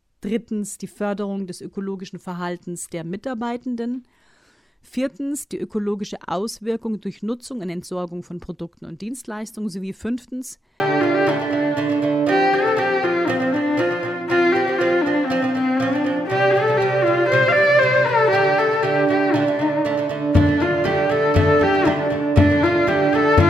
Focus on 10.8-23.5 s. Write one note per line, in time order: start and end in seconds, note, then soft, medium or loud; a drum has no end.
10.80 10.97 D3 medium
10.80 10.98 A3 medium
10.80 11.02 G4 medium
11.01 11.22 D3 medium
11.01 11.23 A3 medium
11.01 11.16 F4 medium
11.15 11.31 G4 medium
11.27 11.37 D3 loud
11.27 11.38 A3 loud
11.27 12.04 D4 medium
11.39 11.49 D3 medium
11.39 11.51 A3 medium
11.51 11.72 D3 medium
11.51 11.73 A3 medium
11.77 11.88 D3 medium
11.77 11.88 A3 medium
11.90 12.00 D3 medium
11.90 12.01 A3 medium
12.02 12.23 D3 medium
12.02 12.24 A3 medium
12.26 12.48 F3 medium
12.26 12.49 C4 medium
12.26 12.55 G4 medium
12.53 12.63 F3 medium
12.53 12.64 C4 medium
12.53 12.80 A4 medium
12.66 12.75 F3 medium
12.66 12.77 C4 medium
12.77 12.98 F3 medium
12.77 12.99 C4 medium
12.77 13.05 G4 medium
13.03 13.24 F3 medium
13.03 13.24 C4 medium
13.03 13.28 F4 medium
13.27 13.38 F3 medium
13.27 13.55 C4 medium
13.27 13.39 C4 loud
13.40 13.51 F3 medium
13.40 13.52 C4 medium
13.53 13.74 F3 medium
13.53 13.75 C4 medium
13.53 13.81 D4 medium
13.77 13.89 F3 medium
13.77 13.89 C4 loud
13.77 14.18 F4 medium
13.91 14.01 F3 medium
13.91 14.02 C4 medium
14.03 14.24 F3 medium
14.03 14.25 C4 medium
14.30 14.50 F3 medium
14.30 14.51 C4 medium
14.30 14.54 F4 loud
14.52 14.65 F3 medium
14.52 14.66 C4 medium
14.52 14.80 G4 medium
14.68 14.78 F3 medium
14.68 14.78 C4 medium
14.79 15.01 F3 medium
14.79 15.01 C4 medium
14.79 15.03 F4 medium
15.01 15.28 D4 medium
15.06 15.26 F3 medium
15.06 15.26 C4 medium
15.26 15.51 C4 medium
15.30 15.41 F3 loud
15.30 15.41 C4 loud
15.42 15.53 F3 medium
15.42 15.54 C4 medium
15.52 15.76 F3 medium
15.52 15.79 C4 medium
15.57 15.77 C4 medium
15.77 15.91 F3 medium
15.77 16.17 D4 medium
15.82 15.92 C4 medium
15.93 16.03 F3 medium
15.93 16.04 C4 medium
16.04 16.25 F3 medium
16.04 16.26 C4 medium
16.27 16.51 C3 medium
16.27 16.52 G3 medium
16.27 16.54 G4 medium
16.52 16.66 C3 medium
16.52 16.79 A4 medium
16.57 16.67 G3 medium
16.68 16.79 C3 medium
16.68 16.79 G3 medium
16.77 17.01 C3 medium
16.77 17.05 G4 medium
16.82 17.02 G3 medium
17.03 17.27 C3 medium
17.03 17.28 F4 medium
17.08 17.28 G3 medium
17.29 17.42 C3 medium
17.29 17.50 C5 medium
17.33 17.43 G3 loud
17.45 17.55 C3 medium
17.45 17.56 G3 medium
17.45 17.54 F5 medium
17.52 17.80 D5 medium
17.57 17.77 C3 medium
17.57 17.78 G3 medium
17.79 17.93 C3 medium
17.79 18.08 C5 medium
17.83 17.93 G3 medium
17.95 18.05 C3 medium
17.95 18.06 G3 medium
18.06 18.28 C3 medium
18.06 18.29 G3 medium
18.06 18.30 A4 loud
18.30 18.53 D3 medium
18.30 18.60 G4 medium
18.35 18.54 A3 medium
18.58 18.68 D3 medium
18.58 18.69 A3 medium
18.58 18.85 A4 medium
18.71 18.81 D3 medium
18.71 18.82 A3 medium
18.83 19.04 D3 medium
18.83 19.04 A3 medium
18.83 19.09 G4 medium
19.09 19.29 D3 medium
19.09 19.30 A3 medium
19.09 19.36 G4 medium
19.34 19.44 D3 loud
19.34 19.45 A3 loud
19.34 20.10 D4 medium
19.47 19.57 D3 medium
19.47 19.58 A3 medium
19.59 19.80 D3 medium
19.59 19.81 A3 medium
19.85 19.95 D3 medium
19.85 19.95 A3 medium
19.97 20.08 D3 medium
19.97 20.08 A3 medium
20.09 20.30 D3 medium
20.09 20.30 A3 medium
20.34 20.45 D3 medium
20.34 20.46 A3 loud
20.34 20.63 D4 medium
20.34 frame drum medium
20.47 20.57 D3 medium
20.47 20.58 A3 medium
20.60 20.81 D3 medium
20.60 20.81 A3 medium
20.60 20.87 F4 medium
20.60 frame drum soft
20.84 21.05 D3 medium
20.84 21.06 A3 loud
20.84 21.13 G4 medium
20.84 frame drum medium
21.10 21.30 D3 medium
21.10 21.31 A3 medium
21.10 21.36 A4 medium
21.10 frame drum soft
21.34 21.55 D3 medium
21.34 21.56 A3 loud
21.34 21.65 A4 medium
21.34 frame drum medium
21.60 21.71 D3 medium
21.60 21.71 A3 medium
21.60 21.88 G4 medium
21.60 frame drum medium
21.74 21.84 D3 medium
21.74 21.85 A3 medium
21.85 22.06 D3 medium
21.85 22.07 A3 loud
21.85 22.25 D4 medium
21.85 frame drum medium
22.10 22.31 D3 medium
22.10 22.32 A3 medium
22.10 frame drum soft
22.36 22.47 D3 medium
22.36 22.47 A3 loud
22.36 22.65 D4 medium
22.36 frame drum medium
22.50 22.60 D3 medium
22.50 22.61 A3 medium
22.62 22.83 D3 medium
22.62 22.84 A3 medium
22.62 22.90 F4 medium
22.62 frame drum soft
22.87 23.08 D3 medium
22.87 23.08 A3 medium
22.87 23.17 G4 medium
22.87 frame drum medium
23.13 23.33 D3 medium
23.13 23.34 A3 medium
23.13 23.39 A4 medium
23.13 frame drum soft
23.37 23.49 D3 loud
23.37 23.49 A3 loud
23.37 23.49 F4 medium
23.37 frame drum medium